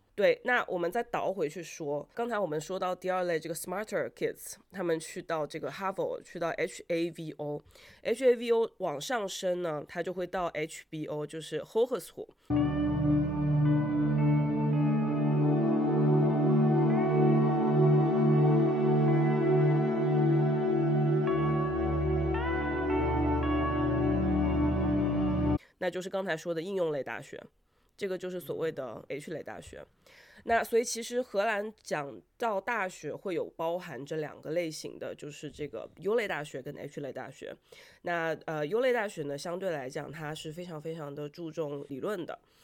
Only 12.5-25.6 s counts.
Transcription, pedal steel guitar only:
X:1
M:4/4
L:1/8
Q:1/4=55
K:Dlyd
V:1 name="Pedal steel guitar"
d2 B A G4 | F4 E3 z | c2 B A c4 |]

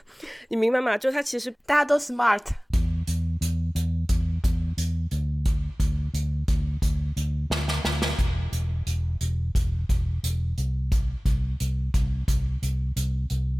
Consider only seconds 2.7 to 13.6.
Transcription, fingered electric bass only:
X:1
M:4/4
L:1/8
Q:1/4=88
K:Dmix
V:1 name="Fingered electric bass" clef=bass
E,, E,, E,, E,, E,, E,, E,, D,,- | D,, D,, D,, D,, D,, D,, D,, D,, | E,,, E,,, E,,, E,,, E,,, E,,, E,,, C,,- | C,, C,, C,, C,, C,, C,, C,, C,, |]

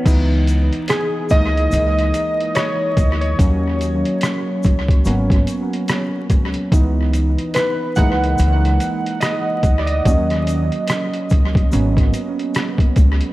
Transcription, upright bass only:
X:1
M:4/4
L:1/16
Q:"Swing 16ths" 1/4=72
K:C#dor
V:1 name="Upright bass" clef=bass
C,,3 z3 C,,2 C,,2 z4 =D,,2 | D,,3 z3 C,,2 G,,,2 z4 C,, z | C,,3 z3 C,,2 C,,2 z4 =D,,2 | D,,3 z3 C,,2 G,,,2 z4 C,, z |]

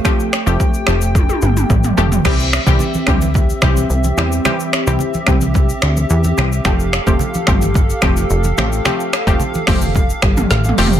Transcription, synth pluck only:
X:1
M:4/4
L:1/16
Q:1/4=109
K:C
V:1 name="Synth pluck"
[F,A,CG]2 z [F,A,CG]3 [F,A,CG]2 z6 [F,A,CG]2 | [E,G,CG]2 z [E,G,CG]3 [E,G,CG]2 z2 [E,G,CG]2 z2 [E,G,CG]2 | [E,G,CG]2 z [E,G,CG]3 [E,G,CG]2 z6 [E,G,CG]2 | [F,A,CG]2 z [F,A,CG]3 [F,A,CG]2 z2 [F,A,CG]2 z2 [F,A,CG]2 |
[F,A,CG]2 z [F,A,CG]3 [F,A,CG]2 z6 [F,A,CG]2 |]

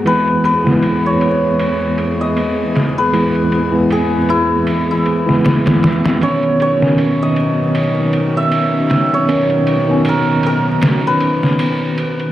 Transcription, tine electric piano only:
X:1
M:4/4
L:1/16
Q:"Swing 16ths" 1/4=78
K:Elyd
V:1 name="Tine electric piano" clef=bass
[E,G,B,]3 [E,G,B,]12- [E,G,B,] | [E,G,B,]3 [E,G,B,]8 [E,G,B,]4- [E,G,B,] | [D,B,C]3 [D,B,C]12- [D,B,C] | [D,B,C]3 [D,B,C]12- [D,B,C] |]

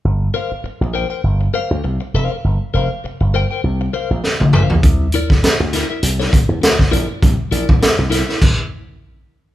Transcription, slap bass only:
X:1
M:4/4
L:1/16
Q:"Swing 16ths" 1/4=100
K:Gdor
V:1 name="Slap bass" clef=bass
G,,,2 z3 B,,,2 z G,,,2 z D,, C,, z F,,, z | G,,, z F,,, z2 G,,,2 z C,,2 z B,,, z B,,, A,,, B,,, | C,,2 z3 D,,2 z C,,2 z E,, D,, z B,,, z | C,, z B,,, z2 C,,2 z8 z |]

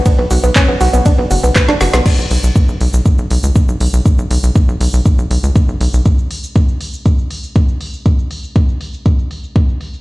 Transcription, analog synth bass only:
X:1
M:4/4
L:1/16
Q:1/4=120
K:Bm
V:1 name="Analog synth bass" clef=bass
z B,,, B,,, B,,, z B,,, B,,, B,,, z B,,, F,,, B,,, z B,,, F,,, B,,, | z B,,, B,,, B,,, z B,,, B,,, B,,, z B,,, B,,, C,, z B,,, B,,, B,,, | z B,,, B,,, B,,, z B,,, B,,, B,,, z B,,, B,,, C,, z B,,, B,,, B,,, | z16 |
z16 |]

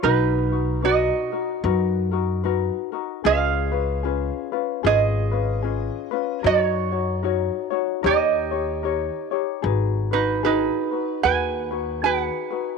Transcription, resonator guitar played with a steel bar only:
X:1
M:4/4
L:1/8
Q:"Swing" 1/4=75
K:Blyd
V:1 name="Resonator guitar played with a steel bar"
[DB]2 [Fd]4 z2 | [Ge]4 [Gd]4 | [Fc]4 [=Gd]3 z | [K:G#phr] z [DB] [DB]2 [Bg]2 [Bf]2 |]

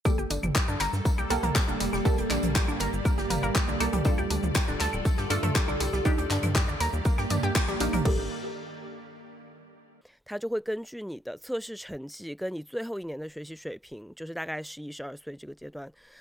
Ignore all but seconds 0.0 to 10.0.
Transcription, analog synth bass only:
X:1
M:4/4
L:1/16
Q:1/4=120
K:Gm
V:1 name="Analog synth bass" clef=bass
z G,,, G,,, G,,, z G,, G,,, G,, z C,, C,, C,, z F,,, F,,, F,,, | z F,,, B,,, B,,,2 G,,, G,,, G,,, z G,,, G,,, G,,, z C,, C,, C,, | z D,, D,, D,, z D,,, D,, D,,, z G,, G,, G,, z C,, C,, C,, | z E,, G,, G,,2 E,, E,, E,, z G,, G,, G,, z B,,, B,,, B,,, |
G,,,2 z12 z2 |]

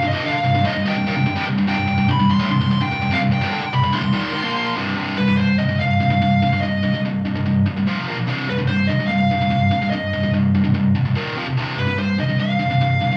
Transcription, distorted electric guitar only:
X:1
M:4/4
L:1/16
Q:1/4=145
K:Cm
V:1 name="Distorted electric guitar" clef=bass
[C,,G,,] [C,,G,,] [G,,D,] z [C,,G,,] [C,,G,,] [D,,=A,,] [C,,G,,] [C,,G,,] [C,,G,,] [E,,B,,] [C,,G,,] [C,,G,,] [C,,G,,] [C,,G,,] [C,,G,,] | [C,,G,,] [C,,G,,] [C,,G,,] [C,,G,,] [C,,G,,] [C,,G,,] [C,,G,,] [D,,=A,,] [C,,G,,] [C,,G,,] [C,,G,,] [C,,G,,] [C,,G,,] [C,,G,,] [F,,C,] [C,,G,,] | [C,,G,,] [C,,G,,] [G,,D,] z [C,,G,,] [C,,G,,] [D,,=A,,] [C,,G,,] [E,,B,,E,]2 [_A,,E,] [B,,F,B,]3 [C,,G,,C,]2 | [C,,G,,C,]2 [C,,G,,] [C,,G,,] [C,,G,,]2 [C,,G,,] [C,,G,,] [C,,G,,]2 [C,,G,,] [C,,G,,] [C,,G,,]2 [C,,G,,] [C,,G,,] |
[C,,G,,]2 [C,,G,,] [C,,G,,] [C,,G,,]2 [C,,G,,] [C,,G,,] [C,,G,,]2 [C,,G,,] [C,,G,,] [F,,C,F,]2 [B,,F,B,] [B,,F,] | [C,,G,,C,]2 [C,,G,,] [C,,G,,] [C,,G,,]2 [C,,G,,] [C,,G,,] [C,,G,,]2 [C,,G,,] [C,,G,,] [C,,G,,]2 [C,,G,,] [C,,G,,] | [C,,G,,]2 [C,,G,,] [C,,G,,] [C,,G,,]2 [C,,G,,] [C,,G,,] [C,,G,,]2 [C,,G,,] [C,,G,,] [E,,B,,E,]2 [F,,C,F,] [F,,C,] | [C,,G,,C,]2 [C,,G,,] [C,,G,,] [C,,G,,]2 [C,,G,,] [C,,G,,] [C,,G,,]2 [C,,G,,] [C,,G,,] [C,,G,,]2 [C,,G,,] [C,,G,,] |]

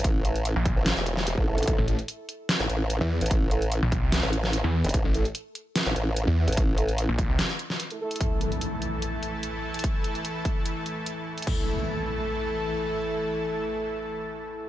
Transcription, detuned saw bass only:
X:1
M:4/4
L:1/16
Q:"Swing 16ths" 1/4=147
K:Cmix
V:1 name="Detuned saw bass" clef=bass
z4 z B,,,2 z8 z | z A,,,2 z8 z2 E,,2 z | z4 z B,,,2 C,,2 z4 E,,2 z | z A,,,2 z8 z2 E,,2 z |
z4 z B,,,2 C,, z8 | z16 | z16 | z16 |
z16 |]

